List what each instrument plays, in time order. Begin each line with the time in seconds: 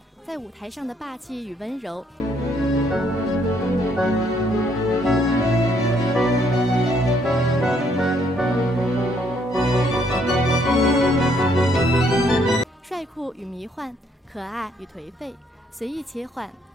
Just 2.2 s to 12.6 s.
Already playing: double bass section C#2, viola section E3 A3, french horn section A3, violin section C#4 E4 A4
2.20 cello section C#3
2.36 viola section E3 A3, french horn section B3, violin section C#4 E4 B4, flute section B4
2.54 double bass section C#2, cello section C#3, french horn section C#4, violin section C#5, flute section C#5
2.72 viola section E3 A3, violin section C#4 E4
2.89 double bass section F#1, cello section F#2, bassoon F#3, french horn section A3, violin section A4, flute section A4, clarinet C#5, oboe F#5
3.08 viola section C#3 A3, violin section C#4 F#4
3.25 double bass section F#1, cello section F#2, french horn section C#4, violin section C#5, flute section C#5
3.43 viola section C#3 A3, french horn section A3, violin section C#4 F#4 A4, flute section A4
3.60 double bass section F#1, cello section F#2, french horn section B3, violin section B4, flute section B4
3.78 viola section C#3 A3, french horn section A3, violin section C#4 F#4 A4
3.82 flute section A4
3.95 double bass section A1, cello section A2, french horn section F#3, viola section F#3 A3, bassoon F#3, violin section F#4, clarinet C#5, oboe F#5
3.99 violin section C#4, flute section F#4
4.16 viola section F#3 A3, violin section C#4 F#4
4.33 double bass section A1, cello section A2
4.50 viola section F#3 A3, french horn section G#3, violin section C#4 F#4 G#4, flute section G#4
4.69 double bass section A1, cello section A2, french horn section A3, violin section A4, flute section A4
4.87 viola section F#3 A3, violin section C#4 F#4
5.04 double bass section A#1, cello section A#2, bassoon F#3, french horn section C#4, violin section C#5, clarinet C#5, flute section C#5, oboe E5
5.23 viola section F#3 C#4, violin section E4 F#4
5.41 double bass section A#1, cello section A#2, french horn section E4, violin section E5, flute section E5
5.60 viola section F#3 C#4, violin section E4 F#4
5.77 double bass section A#1, cello section A#2, french horn section D4, violin section D5, flute section D5
5.95 viola section F#3 C#4, french horn section C#4, violin section E4 F#4 C#5, flute section C#5
6.14 double bass section B1, cello section B2, bassoon F#3, viola section F#3 B3, french horn section D4, violin section D4 F#4 D5, clarinet B4, oboe D5, flute section D5
6.34 viola section F#3 B3, violin section D4 F#4
6.51 double bass section B1, cello section B2, french horn section F#4, violin section F#5, flute section F#5
6.69 viola section F#3 B3, violin section D4 F#4
6.87 double bass section B1, cello section B2, french horn section E4, flute section E5, violin section E5
7.05 viola section F#3 B3, violin section D4 F#4 D5, french horn section D4, flute section D5
7.23 double bass section E1, cello section E2, bassoon G3, viola section G3 C#4, french horn section C#4, violin section E4 C#5, clarinet C#5, flute section C#5, oboe E5
7.60 double bass section F#1, cello section F#2, bassoon F#3, viola section F#3 B3, violin section B3 D4 E5, french horn section E4, clarinet B4, flute section E5, oboe F#5
7.80 french horn section D4, violin section D5, flute section D5
7.98 bassoon F#3, viola section F#3 A#3, french horn section C#4, violin section C#4 F#4 C#5, clarinet A#4, flute section C#5, oboe F#5
8.18 french horn section A#3, flute section A#4, violin section A#4
8.35 double bass section B1, cello section B2, viola section F#3 B3, bassoon F#3, french horn section A#3, violin section D4 F#4 A#4, flute section A#4, clarinet D5, oboe F#5
8.76 viola section F#3 B3, bassoon F#3, french horn section B3, violin section D4 F#4 B4, flute section B4
8.96 bassoon G3
9.17 bassoon F#3
9.36 bassoon B3
9.53 double bass section B1, cello section B2, bassoon F#3, french horn section B3, viola section D4 F#4, clarinet F#4, violin section B4 B5, oboe D5, flute section B5
9.72 bassoon F#3, clarinet F#4, oboe D5, flute section B5
9.81 french horn section C#4, violin section C#5 C#6
9.90 double bass section G1, cello section G2, bassoon F#3, viola section B3 B4, french horn section D4, clarinet F#4, oboe D5, violin section D5 D6, flute section B5
10.09 bassoon F#3, french horn section E4, clarinet F#4, oboe D5, violin section E5 E6, flute section B5
10.27 double bass section E1, cello section E2, bassoon F#3, clarinet F#4, french horn section F#4, oboe D5, violin section F#5 F#6, flute section B5
10.46 bassoon F#3, french horn section D4, clarinet F#4, oboe D5, violin section D5 D6, flute section B5
10.65 double bass section D2, cello section D2, bassoon F#3, viola section B3 A4, french horn section C#4, clarinet F#4, oboe B4, violin section C#5 C#6, flute section B5
10.82 bassoon F#3, viola section D4, clarinet F#4, oboe B4, flute section B5
11.00 double bass section E1, cello section E2, bassoon F#3, viola section C#4, clarinet F#4, oboe B4, flute section B5
11.19 bassoon F#3, french horn section B3, clarinet F#4, violin section B4 B5, oboe B4, flute section B5
11.37 double bass section F#1, cello section F#2, bassoon F#3, french horn section A3, clarinet F#4, violin section A4 A5, oboe B4, flute section B5
11.55 bassoon F#3, french horn section B3, clarinet F#4, violin section B4 B5, oboe B4, flute section B5
11.74 double bass section E1, cello section E2, bassoon E3, viola section B3 G4, french horn section E4, clarinet G4, oboe B4, violin section E5 E6, flute section B5
11.92 bassoon E3, clarinet G4, oboe B4, flute section B5
12.01 french horn section F#4, violin section F#5 F#6
12.09 double bass section F#1, cello section F#2, bassoon E3, clarinet G4, french horn section G4, oboe B4, violin section G5 G6, flute section B5
12.27 bassoon E3, clarinet G4, french horn section A4, oboe B4, violin section A5 A6, flute section B5
12.45 double bass section A1, cello section A2, bassoon E3, clarinet G4, french horn section B4, oboe B4, violin section B5 B6, flute section B5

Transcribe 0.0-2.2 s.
在舞台上的霸气与温柔，